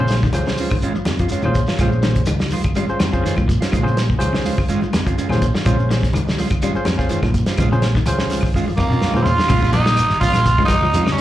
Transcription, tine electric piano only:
0.00 0.14 C#4 medium
0.00 0.15 F4 medium
0.00 0.15 G#4 medium
0.00 0.15 C5 loud
0.34 0.76 C#4 medium
0.34 0.76 F4 medium
0.34 0.76 G#4 medium
0.34 0.76 C5 medium
1.32 1.77 C#5 medium
1.45 1.60 C#4 medium
1.45 1.60 F4 medium
1.45 1.60 G#4 medium
1.45 1.60 C5 medium
1.80 2.22 C#4 medium
1.80 2.22 F4 medium
1.80 2.22 G#4 medium
1.80 2.23 C5 medium
2.89 2.99 C#4 medium
2.89 2.99 F4 medium
2.89 2.99 G#4 medium
2.89 2.99 C5 medium
3.13 3.33 C#4 medium
3.13 3.33 F4 medium
3.13 3.34 G#4 medium
3.13 3.34 C5 medium
3.62 3.67 G#4 medium
3.62 3.67 C5 loud
3.72 3.78 G#4 medium
3.72 3.79 C5 loud
3.83 3.99 C#4 medium
3.83 3.99 F4 medium
3.83 3.99 G#4 medium
3.83 4.00 C5 medium
4.18 4.62 C#4 medium
4.18 4.61 F4 medium
4.18 4.61 G#4 medium
4.18 4.61 C5 medium
5.30 5.45 C#4 medium
5.30 5.45 F4 medium
5.30 5.45 G#4 medium
5.30 5.46 C5 medium
5.65 6.07 C#4 medium
5.65 6.07 F4 medium
5.65 6.07 G#4 medium
5.65 6.07 C5 medium
6.75 6.85 C#4 medium
6.75 6.85 F4 medium
6.75 6.85 G#4 medium
6.75 6.85 C5 medium
6.98 7.19 C#4 medium
6.98 7.19 F4 medium
6.98 7.19 G#4 medium
6.98 7.19 C5 medium
7.46 7.52 G#4 medium
7.46 7.52 C5 loud
7.59 7.64 G#4 medium
7.59 7.65 C5 medium
7.72 7.87 C#4 medium
7.72 7.87 F4 medium
7.72 7.86 G#4 medium
7.72 7.87 C5 medium
8.07 8.48 C#4 medium
8.07 8.48 F4 medium
8.07 8.48 G#4 medium
8.07 8.49 C5 medium
9.16 9.31 C#4 medium
9.16 9.31 F4 medium
9.16 9.31 G#4 medium
9.16 9.31 C5 medium

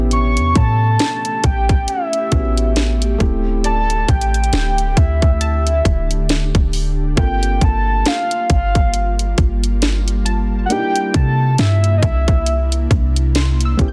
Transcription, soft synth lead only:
0.13 0.59 C#6 loud
0.57 1.47 A5 loud
1.45 1.91 G5 loud
1.89 3.21 E5 loud
3.66 4.11 A5 loud
4.10 4.99 G5 loud
4.98 6.74 E5 loud
7.18 7.65 G5 loud
7.64 8.09 A5 loud
8.08 8.51 F5 loud
8.52 9.35 F5 loud
10.66 10.74 F#5 medium
10.72 11.15 G5 loud
11.16 11.56 A5 loud
11.60 11.95 E5 loud
11.98 12.05 D#5 medium
12.04 12.91 E5 medium

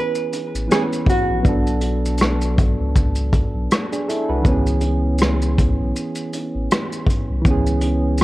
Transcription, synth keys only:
0.00 0.64 E3 medium
0.00 0.66 B3 medium
0.00 0.67 C#4 soft
0.00 0.69 G#4 medium
0.67 1.44 E3 soft
0.67 1.41 B3 soft
0.67 1.45 C#4 soft
0.72 1.46 B4 medium
1.40 3.63 F#3 medium
1.40 3.65 B3 medium
1.45 3.66 D4 medium
1.45 3.68 A4 medium
3.92 4.07 D4 soft
3.92 4.07 G#4 medium
4.08 4.29 E4 medium
4.08 4.29 A4 medium
4.29 4.65 F#4 medium
4.29 4.65 B4 medium
4.42 7.40 E3 medium
4.42 7.41 B3 medium
4.48 7.43 C#4 medium
4.48 7.44 G#4 medium
7.42 8.24 E3 medium
7.42 8.24 B3 medium
7.48 8.24 C#4 medium
7.48 8.24 G#4 medium

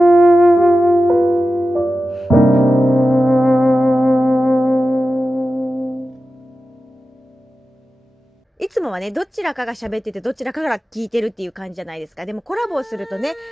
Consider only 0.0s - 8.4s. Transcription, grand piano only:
0.00 2.33 G2 soft
0.00 2.30 G3 soft
0.00 2.34 B3 soft
0.00 2.32 D4 soft
0.00 2.36 F4 soft
0.56 1.39 G4 soft
1.10 2.08 B4 soft
1.75 2.65 D5 soft
2.30 6.06 C3 medium
2.30 6.08 G3 soft
2.30 6.09 A#3 soft
2.30 6.09 D4 soft
2.30 6.10 D#4 medium

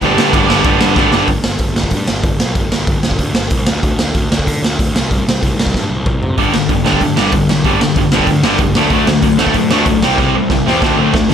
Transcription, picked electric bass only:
0.01 0.15 G1 loud
0.17 0.31 G2 medium
0.33 0.47 G1 loud
0.49 0.63 G1 medium
0.64 0.78 G1 loud
0.81 0.95 G2 medium
0.97 1.10 G1 loud
1.11 1.26 G1 medium
1.27 1.43 G1 medium
1.44 1.58 G1 medium
1.59 1.74 G1 medium
1.75 1.91 G1 medium
1.91 2.07 G2 medium
2.08 2.23 G1 medium
2.23 2.39 G1 loud
2.40 2.55 B1 medium
2.55 2.71 G1 medium
2.72 2.86 G1 medium
2.87 3.03 G1 medium
3.04 3.17 G1 medium
3.18 3.34 D2 medium
3.35 3.50 G1 medium
3.50 3.66 C2 loud
3.68 3.82 D2 medium
3.83 3.98 D2 medium
4.00 4.14 D2 medium
4.14 4.30 D2 medium
4.30 4.46 D2 medium
4.46 4.62 D3 medium
4.63 4.78 D2 medium
4.79 4.94 D2 loud
4.95 5.10 C2 medium
5.11 5.26 C2 medium
5.27 5.42 C2 medium
5.43 5.56 C2 medium
5.57 5.73 C2 medium
5.74 5.89 G2 medium
5.90 6.05 C2 medium
6.06 6.21 C2 loud
6.21 6.37 C3 medium
6.38 6.53 G1 medium
6.54 6.68 G1 medium
6.69 6.85 G1 medium
6.86 7.00 G1 medium
7.00 7.16 G2 medium
7.18 7.32 G1 medium
7.32 7.48 G1 loud
7.50 7.64 B1 medium
7.65 7.80 G1 medium
7.82 7.95 G1 medium
7.96 8.11 G1 loud
8.11 8.26 G1 medium
8.27 8.42 D2 medium
8.43 8.58 G1 medium
8.59 8.74 G1 loud
8.75 8.89 D2 medium
8.90 9.06 D2 medium
9.07 9.22 D2 medium
9.23 9.38 D2 loud
9.38 9.54 D2 medium
9.55 9.69 D3 loud
9.70 9.85 D2 medium
9.86 10.02 D2 loud
10.02 10.17 C2 medium
10.18 10.34 C2 medium
10.35 10.49 C2 medium
10.50 10.65 C2 medium
10.66 10.81 E2 medium
10.82 10.97 D2 medium
10.97 11.13 D2 medium
11.13 11.29 D2 loud
11.29 11.33 D3 medium

